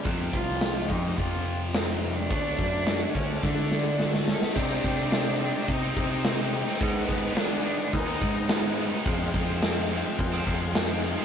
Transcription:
<<
  \new Staff \with { instrumentName = "Tonewheel organ" } { \time 4/4 \key c \minor \tempo 4 = 107 << { r1 | r1 | ees'''1~ | ees'''1 |
c'''1 | } \\ { r1 | r1 | <c'' g''>1 | <ces'' aes''>1 |
<aes' f''>1 | } >> }
  \new Staff \with { instrumentName = "Cello" } { \time 4/4 \key c \minor r8 f'4 ees'8 f'4 c'8. d'16~ | d'4. des'8 d'4. des'16 b16 | d'2 ees'4. r8 | ces'4 d'4 ees'4. r8 |
r1 | }
  \new Staff \with { instrumentName = "Distorted electric guitar" } { \clef bass \time 4/4 \key c \minor <f, c f>2 <f, c f>2 | <d a d'>2 <d a d'>2 | <c g c' ees'>8 <c g c' ees'>16 <g c' ees'>16 <c g c' ees'>8 <c g c' ees'>16 <g c' ees'>8. <c g c' ees'>16 <g c' ees'>16 <c g c' ees'>8 <c g c' ees'>16 <g c' ees'>16 | <aes, ees aes ces' ees'>8 <ees aes ces' ees'>16 <aes ces' ees'>16 <aes, ees aes ces' ees'>8 <ees aes ces' ees'>16 <aes ces' ees'>8. <ees aes ces' ees'>16 <aes ces' ees'>16 <aes, ees aes ces' ees'>8 <ees aes ces' ees'>16 <aes ces' ees'>16 |
<f, c f aes c'>8 <c f aes c'>16 <f aes c'>16 <f, c f aes c'>8 <c f aes c'>16 <f aes c'>8. <c f aes c'>16 <f aes c'>16 <f, c f aes c'>8 <c f aes c'>16 <f aes c'>16 | }
  \new Staff \with { instrumentName = "Distorted electric guitar" } { \clef bass \time 4/4 \key c \minor <f, c f>1 | <d a d'>1 | <c g c' ees'>8. <g c' ees'>16 <c g c' ees'>8 <c g c' ees'>8. <g c' ees'>16 <c g c' ees'>8 <c g c' ees'>16 <g c' ees'>8 <g c' ees'>16 | <aes, ees aes ces' ees'>8. <aes ces' ees'>16 <aes, ees aes ces' ees'>8 <ees aes ces' ees'>8. <aes ces' ees'>16 <ees aes ces' ees'>8 <aes, ees aes ces' ees'>16 <aes ces' ees'>8 <aes ces' ees'>16 |
<f, c f aes c'>8. <f aes c'>16 <f, c f aes c'>8 <c f aes c'>8. <f aes c'>16 <c f aes c'>8 <f, c f aes c'>16 <f aes c'>8 <f aes c'>16 | }
  \new Staff \with { instrumentName = "Picked electric bass" } { \clef bass \time 4/4 \key c \minor f,8 c,4 f,8 f,2 | d,8 fis,4 d,8 d2 | c8 c4. c8 c4. | aes,8 aes,8 r4 ees,8 aes,4. |
f,8 f,4. f,8 f,4. | }
  \new DrumStaff \with { instrumentName = "Drums" } \drummode { \time 4/4 <hho bd>8 bd8 <hho sn>8 bd8 <hho bd>4 <hho sn>4 | <hho bd>8 bd8 <hho sn>8 bd8 <bd sn>8 sn8 sn16 sn16 sn16 sn16 | <cymc bd>8 <hho bd sn>8 <hho sn>8 hho8 <hho bd>8 <hho bd>8 <hho sn>8 hho16 sn16 | <hho bd>8 <hho bd sn>8 <hho sn>8 hho8 <hho bd>8 <hho bd>8 <hho sn>8 hho8 |
<hho bd>8 <hho bd sn>8 <hho sn>8 hho8 <hho bd>8 <hho bd>8 <hho sn>8 hho8 | }
>>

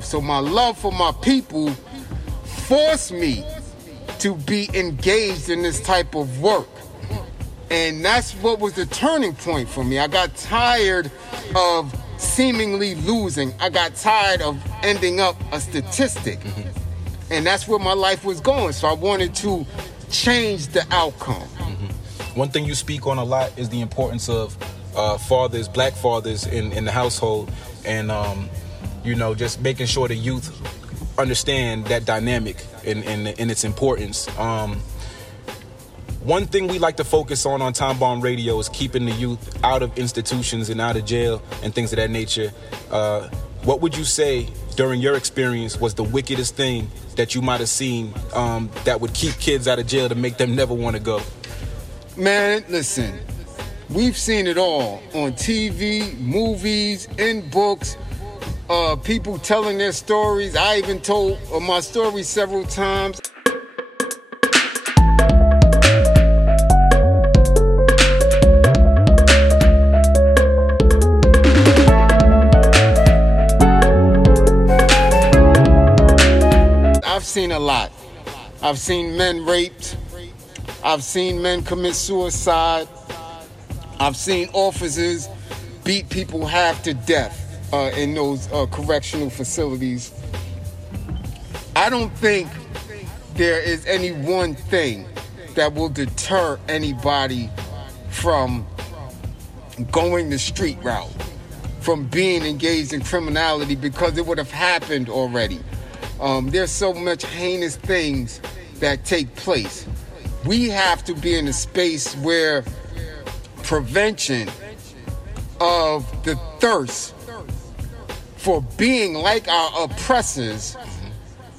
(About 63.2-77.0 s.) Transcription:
<<
  \new Staff \with { instrumentName = "Flute" } { \time 4/4 \key fis \dorian \tempo 4 = 139 r1 | r1 | r1 | r1 |
r1 | r2 r8 e''8 r4 | r2 r8 fis''8 gis''8 a''8 | r2 r8 gis''8 r4 | }
  \new Staff \with { instrumentName = "Grand piano" } { \time 4/4 \key fis \dorian r1 | a''8 e''8 e''8 dis''8 cis''8 dis''4 e''8 | fis''8 cis''8 cis''8 bis'8 a'8 bis'4 cis''8 | cis''8 e''8 e''8 dis''8 cis''8 dis''4 e''8 |
cis''8 bis'8 bis'8 a'8 gis'8 bis'4 cis''8 | a''8 e''8 e''8 dis''8 cis''8 dis''4 e''8 | fis''8 cis''8 cis''8 bis'8 a'8 bis'4 cis''8 | cis''8 e''8 e''8 dis''8 cis''8 dis''4 e''8 | }
  \new Staff \with { instrumentName = "Synth keys" } { \time 4/4 \key fis \dorian r1 | r1 | r1 | r1 |
r1 | <a a' cis'' e''>4 r8 <a a' cis'' fis''>4. r4 | <fis cis' gis' a'>4 r8 <fis cis' gis' a'>4. r4 | <cis cis' e' gis'>4 r8 <cis cis' e' fis'>4. r4 | }
  \new Staff \with { instrumentName = "808-style bass" } { \clef bass \time 4/4 \key fis \dorian r1 | a,,8 gis,,16 cis,8. a,,8 a,16. a,,16. a,,8 gis,,8. | fis,,8. fis,16. fis,,16. fis,,2 a,,16 fis,,16 | cis,8 cis16 cis,8 gis,16 cis,4~ cis,16 cis,4~ cis,16~ |
cis,4. cis,8 e,16 cis,16 cis,8. gis,16. cis,16. | a,,8 gis,,16 cis,8. a,,8 a,16. a,,16. a,,8 gis,,8. | fis,,8. fis,16. fis,,16. fis,,2 a,,16 fis,,16 | cis,8 cis16 cis,8 gis,16 cis,4~ cis,16 cis,4~ cis,16 | }
  \new DrumStaff \with { instrumentName = "Drums" } \drummode { \time 4/4 hh8 <hh ss>8 r8. <hh ss>16 hh8. <hh ss>16 hc8 hh16 hh16 | <hh bd>8 <hh ss>16 bd16 r8 bd16 <hh ss>16 <hc hh>8 hh16 <hh bd>16 r8. hh16 | hh8 <hh ss>8 r8 bd16 hh16 hh8. <hh ss>16 hc8 hh16 hh16 | <hh bd>8 <hh ss>16 bd16 r8 bd16 <hh ss>16 <hc hh>8 hh16 <hh bd>16 r8. hh16 |
hh8 <hh ss>8 r8 bd16 <hh ss>16 hh8 bd16 <hh ss>16 sn16 sn16 <hh sn>16 <hh sn>16 | <hh bd>8 <hh ss>16 bd16 r8 bd16 <hh ss>16 <hc hh>8 hh16 <hh bd>16 r8. hh16 | hh8 <hh ss>8 r8 bd16 hh16 hh8. <hh ss>16 hc8 hh16 hh16 | <hh bd>8 <hh ss>16 bd16 r8 bd16 <hh ss>16 <hc hh>8 hh16 <hh bd>16 r8. hh16 | }
>>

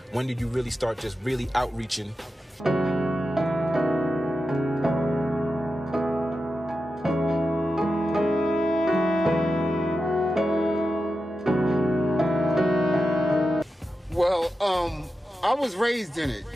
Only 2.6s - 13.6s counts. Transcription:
<<
  \new Staff \with { instrumentName = "French horn" } { \time 6/8 \key e \major \tempo 4. = 54 r2. | r2. | e'2.~ | e'4 fis'8 e'4 r8 |
dis'2. | }
  \new Staff \with { instrumentName = "Felt piano" } { \time 6/8 \key e \major << { <fis b cis' fis'>4 <e e'>8 <dis dis'>4 <cis cis'>8 | <cis gis cis'>4. r8 e''8 gis''8 | <e gis cis'>4 <gis gis'>8 <gis cis' gis'>4 <fis fis'>8 | <e gis cis' e'>2 r4 |
<fis fis'>4 <e e'>8 <fis fis'>8 <e e'>8 <dis dis'>8 | } \\ { <b e' cis''>4. <b cis' fis'>4. | <b e' cis''>4. <b e' gis'>4. | <gis e' cis''>4. <gis e' dis''>4. | <gis b'>4. <gis e' cis''>4. |
<b cis' cis''>4. <e b cis''>4. | } >> }
  \new Staff \with { instrumentName = "Felt piano" } { \clef bass \time 6/8 \key e \major <e, cis>2. | <e, e>2. | <e, e>2. | <e, e>2. |
<e, cis>2. | }
>>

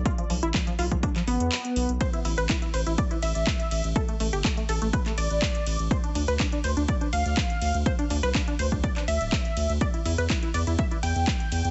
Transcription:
<<
  \new Staff \with { instrumentName = "Synth arpeggio sound" } { \time 4/4 \key a \minor \tempo 4 = 123 f'16 f16 f16 e'16 f16 f16 f'16 f16 d'16 f16 b4~ b16 r16 | c''16 e'16 e'16 b'16 e'16 e'16 c''16 e'16 d''16 e'16 e''4~ e''16 r16 | a'16 a16 a16 g'16 a16 a16 a'16 a16 b'16 a16 d''4~ d''16 r16 | c''16 d'16 d'16 b'16 d'16 d'16 c''16 d'16 d''16 d'16 f''4~ f''16 r16 |
c''16 d'16 d'16 b'16 d'16 d'16 c''16 d'16 d''16 d'16 e''4~ e''16 r16 | d''16 e'16 e'16 b'16 e'16 e'16 d''16 e'16 e''16 e'16 g''4~ g''16 r16 | }
  \new Staff \with { instrumentName = "Sub bass" } { \clef bass \time 4/4 \key a \minor r8 b,,16 a,,16 r8 b,,16 b,,16 r8 a,,16 e,16 r8 b,,16 b,,16 | r8 a,,16 a,,16 r8 a,,16 a,,16 r8 a,,16 a,,16 r8 a,,16 a,,16 | r8 a,,16 g,,16 r8 a,,16 a,,16 r8 a,,16 a,,16 r8 a,,16 a,,16 | r8 d,16 d,16 r8 d,16 d,16 r8 d,16 d,16 r8 d,16 d,16 |
r8 d,16 c,16 r8 d,16 d,16 r8 d,16 d,,16 r8 d,16 d,16 | r8 e,16 e,16 r8 e,16 e,16 r8 e,16 e,16 r8 e,16 e,16 | }
  \new DrumStaff \with { instrumentName = "Drums" } \drummode { \time 4/4 <hh bd>16 hh16 hho16 hh16 <hc hh bd>16 hh16 hho16 <hh bd>16 <hh bd>16 <hc hh>16 hho16 hh16 <hc hho>16 hh16 hho16 hh16 | <hh bd cymr>16 hh16 <hho cymr>16 hh16 <hc hh bd cymr>16 hh16 <hho cymr>16 hh16 <hh bd cymr>16 hh16 <hho cymr>16 hh16 <hc hh bd cymr>16 hh16 <hho cymr>16 hh16 | <hh bd cymr>16 hh16 <hho cymr>16 hh16 <hc hh bd cymr>16 hh16 <hho cymr>16 hh16 <hh bd cymr>16 <hc hh>16 <hho cymr>16 hh16 <hc hho bd cymr>16 hh16 <hho cymr>16 hh16 | <hh bd cymr>16 hh16 <hho cymr>16 hh16 <hc hh bd cymr>16 hh16 <hho cymr>16 hh16 <hh bd cymr>16 hh16 <hho cymr>16 hh16 <hc hh bd cymr>16 hh16 <hho cymr>16 hh16 |
<hh bd cymr>16 hh16 <hho cymr>16 hh16 <hc hh bd cymr>16 hh16 <hho cymr>16 <hh bd>16 <hh bd cymr>16 <hc hh>16 <hho cymr>16 hh16 <hc hho bd cymr>16 hh16 <hho cymr>16 hh16 | <hh bd cymr>16 hh16 <hho cymr>16 hh16 <hc hh bd cymr>16 hh16 <hho cymr>16 hh16 <hh bd cymr>16 hh16 <hho cymr>16 hh16 <hc hh bd cymr>16 hh16 <hho cymr>16 hh16 | }
>>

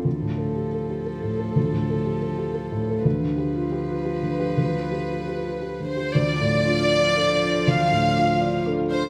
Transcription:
<<
  \new Staff \with { instrumentName = "Violin section" } { \time 3/4 \key d \dorian \tempo 4 = 119 a'2.~ | a'2. | b'2.~ | b'2~ b'8 c''8 |
d''2. | f''2 r8 c''8 | }
  \new Staff \with { instrumentName = "Felt piano" } { \time 3/4 \key d \dorian \tuplet 3/2 { d,8 a,8 a'8 g'8 a'8 g'8 a'8 a,8 a'8 } | \tuplet 3/2 { d,8 a,8 a'8 g'8 a'8 g'8 a'8 a,8 a'8 } | \tuplet 3/2 { d,8 d8 g'8 f'8 g'8 f'8 g'8 d8 g'8 } | \tuplet 3/2 { d,8 d8 g'8 f'8 g'8 f'8 g'8 d8 g'8 } |
d,8 a,8 f'8 d''8 a'8 d'8 | d,8 a,8 f'8 d''8 a'8 d'8 | }
  \new Staff \with { instrumentName = "Marimba" } { \time 3/4 \key d \dorian r2. | r2. | r2. | r2. |
d'16 f'16 r8 d'16 f'16 r16 f'16 d'16 f'16 f'16 a'16 | d'16 f'16 r8 d'16 f'16 d''16 f'16 d'16 f'16 f'16 a'16 | }
  \new Staff \with { instrumentName = "Cello" } { \clef bass \time 3/4 \key d \dorian f2.~ | f2. | f2.~ | f2~ f8 r8 |
f2.~ | f2. | }
>>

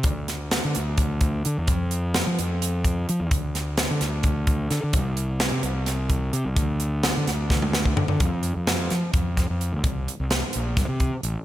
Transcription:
<<
  \new Staff \with { instrumentName = "Fingered electric bass" } { \clef bass \time 7/8 \key c \mixolydian \tempo 4 = 128 d,4~ d,16 d16 d,4. d16 e,16 | f,4~ f,16 f16 f,4. f16 e,16 | d,4~ d,16 d16 d,4. d16 d16 | c,4~ c,16 c16 c,4. c16 c,16 |
d,4~ d,16 d16 d,4. d16 d16 | f,8. f,8. f16 r16 f,8. f,8 d,16 | c,8 r16 c,8 r16 bes,,8 g,16 c8 r16 a,,16 r16 | }
  \new DrumStaff \with { instrumentName = "Drums" } \drummode { \time 7/8 <hh bd>8 <hh sn>8 <hh sn>8 hh8 <hh bd>8 <hh bd>8 hh8 | <hh bd>8 hh8 <hh sn>8 hh8 hh8 <hh bd>8 hh8 | <hh bd>8 <hh sn>8 <hh sn>8 <hh sn>8 <hh bd>8 <hh bd>8 <hh sn>8 | <hh bd>8 hh8 <hh sn>8 hh8 <hh sn>8 <hh bd>8 hh8 |
<hh bd>8 hh8 <hh sn>8 <hh sn>8 <bd sn>16 tommh16 sn16 bd16 tomfh16 tomfh16 | <hh bd>8 hh8 <hh sn>8 <hh sn>8 <hh bd>8 <hh bd sn>8 hh8 | <hh bd>8 hh8 <hh sn>8 hh8 <hh bd sn>8 <hh bd>8 hh8 | }
>>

